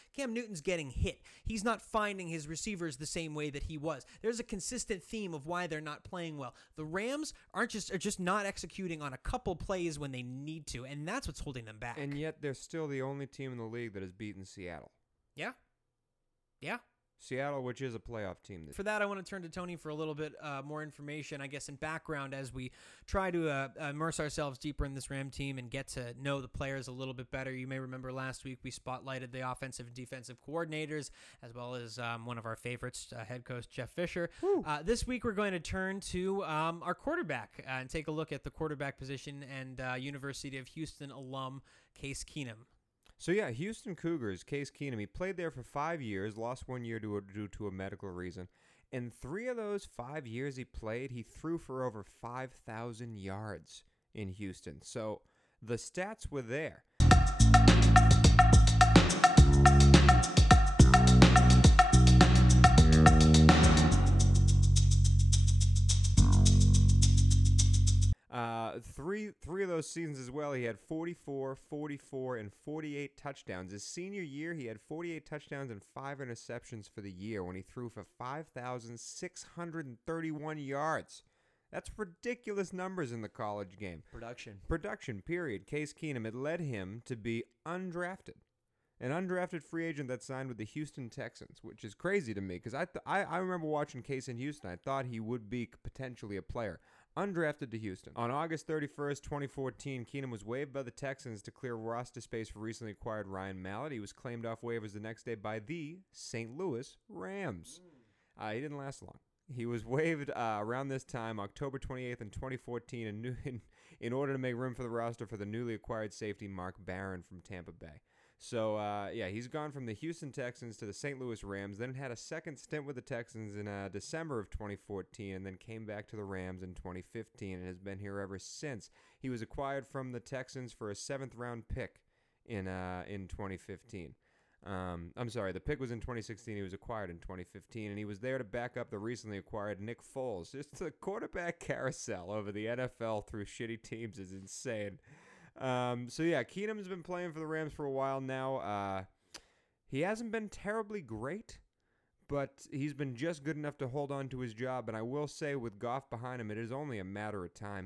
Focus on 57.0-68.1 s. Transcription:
57.00 57.20 E1 loud
57.11 kick loud
57.11 closed hi-hat medium
57.11 low woodblock medium
57.11 shaker soft
57.27 shaker soft
57.40 59.04 A1 medium
57.40 shaker medium
57.54 closed hi-hat soft
57.54 low woodblock medium
57.54 shaker soft
57.68 snare medium
57.68 closed hi-hat soft
57.68 shaker soft
57.82 closed hi-hat soft
57.82 shaker soft
57.96 low woodblock medium
57.96 shaker medium
58.11 kick medium
58.11 closed hi-hat soft
58.11 shaker soft
58.24 kick loud
58.24 closed hi-hat medium
58.24 shaker soft
58.39 low woodblock medium
58.39 shaker soft
58.53 kick loud
58.53 shaker medium
58.67 closed hi-hat soft
58.67 shaker soft
58.81 closed hi-hat medium
58.81 low woodblock medium
58.81 shaker soft
58.96 snare medium
58.96 closed hi-hat soft
58.96 shaker soft
59.10 shaker medium
59.24 closed hi-hat soft
59.24 low woodblock medium
59.24 shaker soft
59.37 60.17 C#2 loud
59.37 kick loud
59.37 closed hi-hat medium
59.37 shaker soft
59.53 shaker soft
59.65 low woodblock medium
59.65 shaker medium
59.80 closed hi-hat soft
59.80 shaker soft
59.94 snare medium
59.94 closed hi-hat medium
59.94 shaker soft
60.09 closed hi-hat soft
60.09 low woodblock medium
60.09 shaker soft
60.23 shaker medium
60.37 kick medium
60.37 closed hi-hat soft
60.37 shaker soft
60.51 kick loud
60.51 closed hi-hat medium
60.51 low woodblock medium
60.51 shaker soft
60.67 shaker soft
60.79 61.59 B1 loud
60.79 kick loud
60.79 shaker medium
60.94 closed hi-hat soft
60.94 low woodblock medium
60.94 shaker soft
61.07 closed hi-hat medium
61.07 shaker soft
61.22 snare medium
61.22 closed hi-hat soft
61.22 shaker soft
61.36 low woodblock medium
61.36 shaker medium
61.50 closed hi-hat soft
61.50 shaker soft
61.64 kick loud
61.64 closed hi-hat medium
61.64 shaker soft
61.79 closed hi-hat soft
61.79 low woodblock medium
61.79 shaker soft
61.93 62.77 B1 medium
61.93 shaker medium
62.07 closed hi-hat soft
62.07 shaker soft
62.21 snare medium
62.21 closed hi-hat medium
62.21 low woodblock medium
62.21 shaker soft
62.35 closed hi-hat soft
62.35 shaker soft
62.50 shaker medium
62.64 kick medium
62.64 closed hi-hat soft
62.64 low woodblock medium
62.64 shaker soft
62.78 63.85 D#2 medium
62.78 kick loud
62.78 closed hi-hat medium
62.78 shaker soft
62.92 closed hi-hat soft
62.92 shaker soft
63.06 kick loud
63.06 low woodblock medium
63.06 shaker medium
63.21 closed hi-hat soft
63.21 shaker soft
63.34 closed hi-hat medium
63.34 shaker soft
63.49 snare medium
63.49 closed hi-hat soft
63.49 low woodblock medium
63.49 shaker soft
63.63 kick medium
63.63 shaker medium
63.77 closed hi-hat soft
63.77 shaker soft
63.91 66.15 F#1 medium
63.91 shaker soft
64.07 shaker soft
64.20 shaker medium
64.35 shaker soft
64.48 shaker soft
64.63 shaker soft
64.76 shaker medium
64.91 shaker soft
65.05 shaker soft
65.19 shaker soft
65.33 shaker medium
65.48 shaker soft
65.61 shaker soft
65.76 shaker soft
65.89 shaker medium
66.04 shaker soft
66.17 68.13 F#1 medium
66.17 shaker soft
66.32 shaker soft
66.46 shaker medium
66.61 shaker soft
66.74 shaker soft
66.89 shaker soft
67.03 shaker medium
67.17 shaker soft
67.31 shaker soft
67.45 shaker soft
67.59 shaker medium
67.74 shaker soft
67.87 shaker soft
68.02 shaker soft

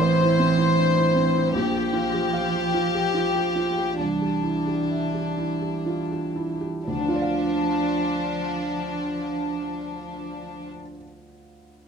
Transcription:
0.00 1.51 A1 medium
0.00 1.53 E3 loud
0.00 0.39 C4 medium
0.00 0.21 E4 medium
0.00 1.50 C5 medium
0.00 0.32 C5 medium
0.21 0.51 E4 medium
0.39 0.70 C4 medium
0.58 0.89 E4 medium
0.77 0.96 D4 medium
0.96 1.27 E4 medium
1.15 1.46 C4 medium
1.34 1.54 E4 medium
1.54 3.97 A#1 medium
1.54 3.96 F3 medium
1.54 3.97 G4 medium
1.74 2.05 G4 medium
1.93 2.25 F4 medium
2.13 2.45 G4 medium
2.33 2.65 F5 medium
2.54 2.86 G4 medium
2.74 3.07 F4 medium
2.94 3.27 G4 medium
3.14 3.36 F4 soft
3.35 3.70 G4 medium
3.56 3.91 F4 soft
3.77 4.00 G4 soft
3.99 6.82 C2 medium
3.99 6.56 E3 medium
3.99 6.61 D4 medium
4.22 4.58 G4 soft
4.43 4.81 E4 soft
4.67 5.04 G4 soft
4.91 5.29 E5 soft
5.14 5.52 G4 soft
5.38 5.76 E4 soft
5.61 6.01 G4 soft
5.86 6.11 F4 soft
6.11 6.52 G4 soft
6.36 6.77 E4 soft
6.61 6.87 G4 soft
6.86 10.69 D2 medium
6.86 10.69 F3 medium
6.86 10.68 D4 medium
6.94 10.75 D3 medium
7.01 10.82 D4 medium
7.08 10.90 F4 medium
7.15 10.97 D5 medium
7.22 11.03 F5 medium

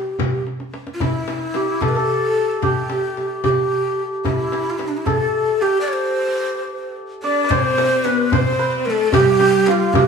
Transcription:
0.00 0.43 G4 medium
0.19 tombak dum medium
0.19 frame drum medium
0.47 tombak tek soft
0.60 tombak ka medium
0.74 tombak tek medium
0.87 tombak ka medium
0.94 1.03 F4 soft
1.00 4.24 E4 medium
1.00 1.83 E4 medium
1.00 tombak dum medium
1.00 frame drum medium
1.28 tombak tek medium
1.28 frame drum medium
1.54 2.62 G4 medium
1.54 tombak tek medium
1.54 frame drum medium
1.81 1.90 A4 medium
1.81 1.96 A4 medium
1.81 tombak dum medium
1.81 frame drum medium
1.89 1.97 B4 medium
1.95 4.89 A4 medium
1.95 2.01 A#4 medium
2.00 2.64 A4 medium
2.09 tombak ka soft
2.62 3.44 G4 medium
2.62 3.43 G4 medium
2.62 frame drum medium
2.62 tombak dum medium
2.90 tombak tek medium
2.90 frame drum medium
3.17 frame drum soft
3.44 5.61 G4 medium
3.44 3.50 G#4 medium
3.44 frame drum medium
3.44 tombak dum medium
3.49 4.01 G4 medium
3.71 tombak ka soft
4.25 7.73 E4 medium
4.25 4.71 E4 medium
4.25 tombak dum medium
4.25 frame drum medium
4.52 tombak tek medium
4.52 frame drum medium
4.70 4.80 F4 medium
4.78 4.90 E4 medium
4.78 tombak tek medium
4.78 frame drum soft
4.88 4.99 D4 medium
4.97 5.08 E4 medium
5.06 7.99 A4 medium
5.06 5.64 A4 medium
5.06 tombak dum medium
5.06 frame drum medium
5.33 tombak ka soft
5.61 8.75 G4 medium
5.61 5.80 G4 medium
5.81 5.90 D5 medium
5.88 5.94 C#5 medium
5.93 6.96 C5 medium
7.23 7.52 D4 medium
7.23 7.51 D5 medium
7.23 9.70 D5 medium
7.44 7.57 B4 medium
7.50 8.06 C4 medium
7.50 8.06 C5 medium
7.50 8.32 C5 medium
7.50 tombak dum medium
7.50 frame drum medium
7.78 tombak tek medium
7.78 frame drum medium
8.05 8.33 B3 medium
8.05 8.32 B4 medium
8.05 tombak tek medium
8.05 frame drum medium
8.30 8.88 C4 medium
8.30 8.87 C5 medium
8.30 8.52 C5 medium
8.30 tombak dum medium
8.30 frame drum medium
8.52 8.65 C5 medium
8.59 10.08 B4 medium
8.59 tombak ka soft
8.85 9.16 A3 medium
8.85 8.91 A#4 medium
8.85 tombak ka soft
8.90 9.11 A4 medium
9.12 9.94 G3 medium
9.12 9.66 G4 medium
9.12 9.41 G4 medium
9.12 tombak dum loud
9.12 frame drum loud
9.40 9.94 G4 medium
9.40 tombak tek medium
9.40 frame drum medium
9.66 10.08 F4 medium
9.66 9.72 G4 medium
9.66 tombak tek medium
9.66 frame drum medium
9.71 9.95 F4 medium
9.93 10.08 G3 medium
9.93 10.08 G4 medium
9.93 10.02 G4 medium
9.93 tombak dum medium
9.93 frame drum loud
10.02 10.08 G4 medium

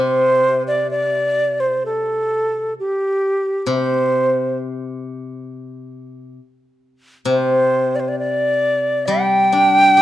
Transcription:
0.00 2.77 C3 soft
0.00 0.63 C5 medium
0.68 0.89 D5 medium
0.91 1.62 D5 medium
1.60 1.84 C5 medium
1.86 2.74 A4 medium
2.80 3.67 G4 medium
3.66 6.37 C3 medium
3.74 4.58 C5 medium
7.25 9.96 C3 medium
7.30 7.97 C5 medium
7.96 8.01 D5 medium
8.00 8.10 C5 medium
8.08 8.18 D5 medium
8.19 9.08 D5 medium
9.06 10.01 G3 medium
9.06 10.01 G5 loud
9.53 10.01 D4 soft
9.97 10.01 G4 soft

